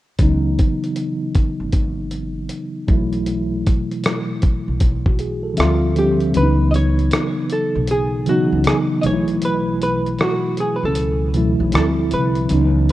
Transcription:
0.19 0.55 C#2 medium
0.19 1.65 C#3 medium
0.19 1.65 E3 medium
0.19 1.66 F#3 medium
0.19 1.66 B3 medium
0.19 kick loud
0.19 closed hi-hat medium
0.23 1.67 D#4 medium
0.59 kick medium
0.59 closed hi-hat medium
0.84 closed hi-hat soft
0.96 closed hi-hat medium
1.35 kick medium
1.35 closed hi-hat medium
1.60 2.46 G#1 medium
1.73 kick medium
1.73 closed hi-hat medium
2.11 closed hi-hat medium
2.49 closed hi-hat medium
2.87 3.61 B1 medium
2.87 4.34 B2 medium
2.87 4.34 E3 medium
2.87 4.35 F#3 medium
2.87 4.35 A3 medium
2.87 4.36 E4 medium
2.87 kick loud
2.87 closed hi-hat medium
3.13 closed hi-hat soft
3.26 closed hi-hat medium
3.67 kick medium
3.67 closed hi-hat medium
3.91 closed hi-hat soft
4.04 cross-stick loud
4.04 closed hi-hat medium
4.42 kick medium
4.42 closed hi-hat medium
4.68 5.54 B1 medium
4.80 kick medium
4.80 closed hi-hat medium
5.06 5.20 F#4 medium
5.06 kick medium
5.19 5.43 G#4 medium
5.19 closed hi-hat medium
5.43 5.80 A4 medium
5.54 5.92 D3 medium
5.54 5.93 F3 medium
5.54 5.93 G3 medium
5.54 5.94 C4 medium
5.54 closed hi-hat medium
5.58 6.31 D2 medium
5.58 5.95 F4 medium
5.58 5.94 E5 medium
5.58 cross-stick loud
5.95 6.32 D3 medium
5.95 6.33 F3 medium
5.95 6.33 G3 medium
5.95 6.34 C4 medium
5.95 6.37 G4 medium
5.95 6.34 G4 medium
5.95 closed hi-hat medium
6.20 closed hi-hat soft
6.32 7.08 C#2 medium
6.32 7.79 C#3 medium
6.32 7.80 E3 medium
6.32 7.80 F#3 medium
6.32 7.81 B3 medium
6.32 6.44 D4 medium
6.32 closed hi-hat medium
6.37 6.70 B4 loud
6.43 7.85 D#4 medium
6.71 6.74 D#5 medium
6.71 closed hi-hat medium
6.76 7.47 C#5 medium
6.99 closed hi-hat soft
7.11 cross-stick loud
7.11 closed hi-hat medium
7.50 7.87 A4 medium
7.50 closed hi-hat medium
7.75 8.48 B1 medium
7.87 8.29 G#4 medium
7.87 closed hi-hat medium
8.26 9.03 C#3 medium
8.26 9.02 E3 medium
8.26 9.03 F#3 medium
8.26 9.05 B3 medium
8.26 9.05 D#4 medium
8.26 8.68 F#4 medium
8.26 closed hi-hat medium
8.52 8.65 C#2 medium
8.64 8.76 G#4 medium
8.64 cross-stick loud
8.64 closed hi-hat medium
9.01 10.15 B1 medium
9.01 10.49 B2 medium
9.01 10.50 E3 medium
9.01 10.50 F#3 medium
9.01 9.05 D#5 medium
9.01 closed hi-hat medium
9.06 10.51 A3 medium
9.06 9.13 D#4 medium
9.06 9.45 C#5 loud
9.13 10.54 E4 medium
9.28 closed hi-hat soft
9.42 9.82 B4 loud
9.42 closed hi-hat medium
9.82 10.21 B4 medium
9.82 closed hi-hat medium
10.06 closed hi-hat soft
10.18 10.60 F#4 medium
10.18 cross-stick loud
10.18 closed hi-hat medium
10.57 10.75 G#4 medium
10.57 closed hi-hat medium
10.76 10.84 B4 medium
10.83 11.56 C#2 medium
10.83 11.74 A4 loud
10.95 closed hi-hat medium
11.34 11.73 B2 medium
11.34 11.73 E3 medium
11.34 11.73 F#3 medium
11.34 11.74 A3 medium
11.34 11.73 E4 medium
11.34 closed hi-hat medium
11.60 11.72 B1 medium
11.70 12.10 D2 loud
11.70 12.45 D3 medium
11.70 12.45 F3 medium
11.70 12.46 G3 medium
11.70 12.46 C4 medium
11.70 closed hi-hat medium
11.74 12.47 E4 medium
11.74 11.85 A4 medium
11.74 cross-stick loud
12.11 12.48 C2 medium
12.11 12.85 B4 loud
12.11 closed hi-hat medium
12.35 closed hi-hat soft
12.48 12.92 C#2 loud
12.48 12.92 C#3 medium
12.48 12.92 E3 medium
12.48 12.92 F#3 medium
12.48 12.92 B3 medium
12.48 closed hi-hat medium
12.53 12.92 D#4 medium

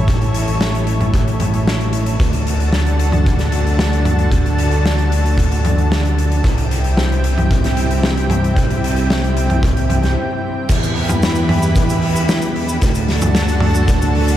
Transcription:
0.00 2.17 A1 medium
0.00 2.16 E4 medium
0.00 2.16 A4 medium
0.00 2.16 C#5 medium
0.08 kick loud
0.08 closed hi-hat medium
0.21 closed hi-hat soft
0.34 closed hi-hat loud
0.48 closed hi-hat medium
0.60 snare loud
0.60 closed hi-hat medium
0.75 closed hi-hat medium
0.87 closed hi-hat medium
1.01 closed hi-hat medium
1.01 mid tom medium
1.14 kick loud
1.14 closed hi-hat medium
1.28 closed hi-hat medium
1.40 closed hi-hat medium
1.40 mid tom medium
1.54 closed hi-hat medium
1.68 snare loud
1.68 closed hi-hat medium
1.81 closed hi-hat medium
1.93 closed hi-hat medium
2.06 closed hi-hat medium
2.20 6.42 D2 medium
2.20 6.41 D3 medium
2.20 6.41 D4 medium
2.20 6.40 F#4 medium
2.20 6.41 A4 medium
2.20 6.40 A5 medium
2.20 kick loud
2.20 closed hi-hat medium
2.33 closed hi-hat medium
2.47 closed hi-hat medium
2.60 closed hi-hat medium
2.73 snare loud
2.73 closed hi-hat medium
2.86 closed hi-hat soft
2.99 closed hi-hat medium
3.12 closed hi-hat soft
3.12 mid tom medium
3.26 kick loud
3.26 closed hi-hat medium
3.39 snare soft
3.39 closed hi-hat medium
3.52 closed hi-hat medium
3.67 closed hi-hat soft
3.79 snare loud
3.79 closed hi-hat medium
3.93 closed hi-hat medium
4.05 closed hi-hat loud
4.05 mid tom medium
4.19 closed hi-hat medium
4.32 kick loud
4.32 closed hi-hat medium
4.46 closed hi-hat medium
4.58 closed hi-hat medium
4.71 closed hi-hat medium
4.86 snare loud
4.86 closed hi-hat medium
4.99 closed hi-hat soft
5.12 closed hi-hat medium
5.26 closed hi-hat medium
5.38 kick loud
5.38 closed hi-hat medium
5.52 closed hi-hat medium
5.65 closed hi-hat medium
5.65 mid tom medium
5.78 closed hi-hat soft
5.92 snare loud
5.92 closed hi-hat medium
6.05 closed hi-hat medium
6.18 closed hi-hat medium
6.32 closed hi-hat medium
6.44 10.16 C2 medium
6.44 10.65 C3 medium
6.44 10.65 C4 medium
6.44 10.65 E4 medium
6.44 10.65 G4 medium
6.44 10.65 G5 medium
6.44 kick loud
6.44 closed hi-hat medium
6.58 closed hi-hat medium
6.71 closed hi-hat loud
6.84 closed hi-hat medium
6.97 snare loud
6.97 closed hi-hat medium
7.12 closed hi-hat soft
7.24 closed hi-hat medium
7.38 closed hi-hat medium
7.38 mid tom medium
7.51 kick loud
7.51 closed hi-hat medium
7.64 snare soft
7.64 closed hi-hat medium
7.77 closed hi-hat medium
7.91 closed hi-hat medium
8.03 snare loud
8.03 closed hi-hat medium
8.17 closed hi-hat medium
8.30 closed hi-hat medium
8.30 mid tom medium
8.44 closed hi-hat medium
8.57 kick loud
8.57 closed hi-hat medium
8.70 closed hi-hat soft
8.84 closed hi-hat medium
8.96 closed hi-hat medium
9.10 snare loud
9.10 closed hi-hat medium
9.24 closed hi-hat medium
9.37 closed hi-hat medium
9.50 closed hi-hat soft
9.50 mid tom medium
9.63 kick loud
9.63 closed hi-hat medium
9.77 closed hi-hat medium
9.90 closed hi-hat loud
9.90 mid tom medium
10.03 snare soft
10.03 closed hi-hat medium
10.69 12.79 E2 medium
10.69 12.80 E3 medium
10.69 12.80 E4 medium
10.69 12.80 G4 medium
10.69 12.80 B4 medium
10.69 12.80 B5 medium
10.69 kick loud
10.69 closed hi-hat medium
10.69 crash loud
10.69 cabasa medium
10.83 closed hi-hat medium
10.83 cabasa soft
10.96 open hi-hat medium
11.08 closed hi-hat medium
11.08 mid tom medium
11.08 cabasa medium
11.23 snare loud
11.23 closed hi-hat medium
11.23 cabasa medium
11.35 closed hi-hat medium
11.35 cabasa soft
11.49 open hi-hat loud
11.49 mid tom medium
11.62 closed hi-hat medium
11.62 cabasa medium
11.76 kick loud
11.76 closed hi-hat medium
11.76 cabasa medium
11.90 closed hi-hat medium
11.90 cabasa medium
12.02 open hi-hat medium
12.16 closed hi-hat medium
12.16 cabasa medium
12.29 snare loud
12.29 closed hi-hat medium
12.29 cabasa medium
12.42 closed hi-hat medium
12.42 cabasa soft
12.56 open hi-hat medium
12.69 closed hi-hat medium
12.69 cabasa medium
12.81 14.37 D2 medium
12.81 14.37 D3 medium
12.81 14.37 D4 medium
12.81 14.37 F#4 medium
12.81 14.37 A4 medium
12.81 14.37 A5 medium
12.81 kick loud
12.81 closed hi-hat medium
12.81 cabasa medium
12.95 closed hi-hat medium
12.95 cabasa medium
13.08 snare soft
13.08 open hi-hat loud
13.22 closed hi-hat medium
13.22 mid tom medium
13.22 cabasa medium
13.35 snare loud
13.35 closed hi-hat medium
13.35 cabasa medium
13.48 closed hi-hat medium
13.48 cabasa soft
13.60 open hi-hat medium
13.60 mid tom loud
13.74 closed hi-hat medium
13.74 cabasa medium
13.88 kick loud
13.88 closed hi-hat medium
13.88 cabasa medium
14.02 closed hi-hat medium
14.02 cabasa soft
14.15 open hi-hat medium
14.28 closed hi-hat medium
14.28 cabasa medium

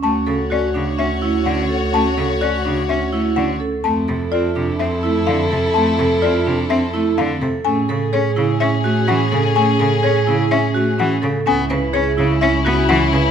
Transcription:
0.03 3.71 D2 medium
0.03 0.21 A3 medium
0.03 0.34 C#4 medium
0.03 3.56 F#4 medium
0.03 3.57 F#4 medium
0.03 3.57 C#5 medium
0.03 0.34 A5 medium
0.26 0.45 C#3 medium
0.26 0.58 A4 medium
0.50 0.69 C#4 medium
0.50 0.82 F#4 medium
0.50 0.82 D5 medium
0.74 0.93 C#3 medium
0.74 1.06 D4 medium
0.98 1.29 C#4 medium
0.98 1.16 C#4 medium
0.98 1.30 E5 medium
1.22 1.40 A3 medium
1.22 1.53 E4 medium
1.45 1.64 D3 medium
1.45 1.77 C#4 medium
1.45 1.77 F#5 medium
1.69 2.01 A4 medium
1.93 2.12 A3 medium
1.93 2.25 C#4 medium
1.93 2.25 A5 medium
2.17 2.35 C#3 medium
2.17 2.48 A4 medium
2.41 2.60 C#4 medium
2.41 2.72 F#4 medium
2.41 2.72 D5 medium
2.65 2.83 C#3 medium
2.65 2.96 D4 medium
2.89 3.20 C#4 medium
2.89 3.07 C#4 medium
2.89 3.20 E5 medium
3.12 3.31 A3 medium
3.12 3.44 E4 medium
3.36 3.54 D3 medium
3.36 3.68 C#4 medium
3.36 3.68 F#5 medium
3.60 3.91 A4 medium
3.84 7.52 F2 medium
3.84 4.02 A3 medium
3.84 4.15 C4 medium
3.84 7.38 E4 medium
3.84 7.37 A4 medium
3.84 7.38 A4 medium
3.84 4.15 A5 medium
4.08 4.26 C3 medium
4.08 4.39 A4 medium
4.32 4.50 C4 medium
4.32 4.63 F4 medium
4.32 4.63 D5 medium
4.56 4.74 C3 medium
4.56 4.87 D4 medium
4.79 4.97 C4 medium
4.79 5.11 C4 medium
4.79 5.11 E5 medium
5.03 5.21 A3 medium
5.03 5.34 E4 medium
5.27 5.45 D3 medium
5.27 5.58 C4 medium
5.27 5.58 F5 medium
5.51 5.69 C3 medium
5.51 5.82 A4 medium
5.74 5.93 A3 medium
5.74 6.06 C4 medium
5.74 6.06 A5 medium
5.98 6.17 C3 medium
5.98 6.30 A4 medium
6.22 6.41 C4 medium
6.22 6.53 F4 medium
6.22 6.53 D5 medium
6.46 6.64 C3 medium
6.46 6.77 D4 medium
6.70 6.88 C4 medium
6.70 7.01 C4 medium
6.70 7.01 E5 medium
6.94 7.12 A3 medium
6.94 7.25 E4 medium
7.18 7.36 D3 medium
7.18 7.49 C4 medium
7.18 7.49 F5 medium
7.42 7.59 C3 medium
7.42 7.73 A4 medium
7.65 11.33 A2 medium
7.65 7.83 A3 medium
7.65 11.18 C#4 medium
7.65 7.96 C#4 medium
7.65 11.18 G#4 medium
7.65 11.19 G#4 medium
7.65 7.96 G#5 medium
7.89 8.07 C#3 medium
7.89 8.20 A4 medium
8.13 8.31 C#4 medium
8.13 8.44 G#4 medium
8.13 8.44 C#5 medium
8.36 8.55 C#3 medium
8.36 8.68 E4 medium
8.60 8.91 C#4 medium
8.60 8.78 C#4 medium
8.60 8.91 E5 medium
8.84 9.02 A3 medium
8.84 9.15 F#4 loud
9.08 9.26 E3 medium
9.08 9.39 C#4 medium
9.08 9.39 F#5 medium
9.32 9.50 C#3 medium
9.32 9.63 A4 medium
9.55 9.73 A3 medium
9.55 9.87 C#4 medium
9.55 9.87 G#5 medium
9.79 9.98 C#3 medium
9.79 10.10 A4 medium
10.03 10.21 C#4 medium
10.03 10.34 G#4 medium
10.03 10.35 C#5 medium
10.27 10.45 C#3 loud
10.27 10.58 E4 medium
10.51 10.82 C#4 medium
10.51 10.69 C#4 medium
10.51 10.82 E5 medium
10.74 10.93 A3 medium
10.74 11.06 F#4 loud
10.98 11.17 E3 loud
10.98 11.30 C#4 medium
10.98 11.30 F#5 medium
11.22 11.41 C#3 medium
11.22 11.53 A4 medium
11.46 13.30 C#2 medium
11.46 11.64 B3 loud
11.46 11.77 C#4 medium
11.46 13.30 C#4 medium
11.46 13.30 E4 medium
11.46 11.78 G#5 loud
11.70 11.88 C#3 medium
11.70 12.01 B4 medium
11.93 12.12 C#4 medium
11.93 12.25 G#4 loud
11.93 12.25 C#5 medium
12.17 12.36 C#3 medium
12.17 12.49 E4 medium
12.41 12.72 C#4 medium
12.41 12.60 C#4 medium
12.41 12.72 E5 medium
12.65 12.83 B3 medium
12.65 12.96 F#4 loud
12.89 13.07 E3 loud
12.89 13.20 C#4 medium
12.89 13.20 F#5 medium
13.13 13.30 C#3 medium
13.13 13.30 B4 medium

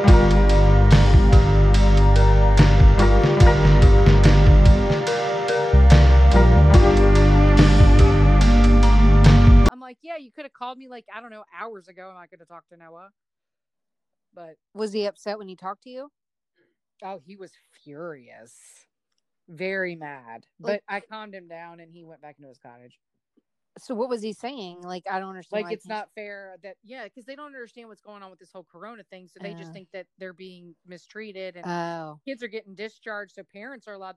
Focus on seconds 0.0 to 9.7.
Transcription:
0.00 0.04 G3 medium
0.00 2.93 G3 medium
0.00 0.08 F4 medium
0.00 0.09 F4 medium
0.00 9.69 G4 medium
0.00 0.13 A#4 medium
0.00 2.16 A#4 medium
0.00 9.69 D5 medium
0.00 9.69 F5 medium
0.00 6.75 A#5 medium
0.08 3.18 G1 loud
0.08 0.48 F4 medium
0.08 2.95 F4 medium
0.08 kick loud
0.08 ride medium
0.13 2.98 A#4 loud
0.31 ride soft
0.49 ride medium
0.91 snare loud
0.91 open hi-hat medium
1.14 kick medium
1.32 2.12 G4 medium
1.32 kick medium
1.32 ride medium
1.74 ride medium
1.97 ride soft
2.16 2.96 A#4 medium
2.16 ride medium
2.57 snare loud
2.57 ride medium
2.80 kick loud
2.98 3.35 G3 medium
2.98 3.79 F4 loud
2.98 3.37 F4 medium
2.98 ride medium
3.02 3.38 A#4 medium
3.23 snare soft
3.37 6.26 G3 medium
3.37 kick loud
3.37 ride medium
3.41 4.01 G1 medium
3.41 6.28 F4 medium
3.46 6.31 A#4 loud
3.65 snare soft
3.82 5.04 G4 medium
3.82 kick loud
3.82 ride medium
4.06 4.85 G1 loud
4.06 snare medium
4.24 snare loud
4.24 ride medium
4.47 kick medium
4.66 kick medium
4.66 ride medium
4.90 snare soft
5.07 5.47 A#4 medium
5.07 ride medium
5.48 5.89 A#4 loud
5.48 ride medium
5.73 6.29 C2 loud
5.90 6.29 D5 medium
5.90 snare loud
5.90 ride medium
6.31 6.53 A#1 medium
6.31 6.69 G3 medium
6.31 6.70 F4 medium
6.31 ride medium
6.36 6.71 A#4 medium
6.56 6.72 D2 loud
6.70 9.59 G3 medium
6.70 9.69 D6 medium
6.70 kick loud
6.70 ride medium
6.74 9.69 G1 loud
6.74 8.43 D4 loud
6.74 7.14 F4 loud
6.74 9.62 F4 medium
6.79 9.64 G4 loud
6.97 ride soft
7.15 ride medium
7.57 snare loud
7.57 open hi-hat medium
7.80 kick medium
7.99 8.79 G4 medium
7.99 kick medium
7.99 ride medium
8.41 8.83 A#3 medium
8.41 ride medium
8.64 ride soft
8.83 9.26 A3 medium
8.83 9.62 A#5 medium
8.83 ride medium
9.24 9.66 A#3 medium
9.24 snare loud
9.24 ride medium
9.47 kick loud
9.65 9.69 G3 medium

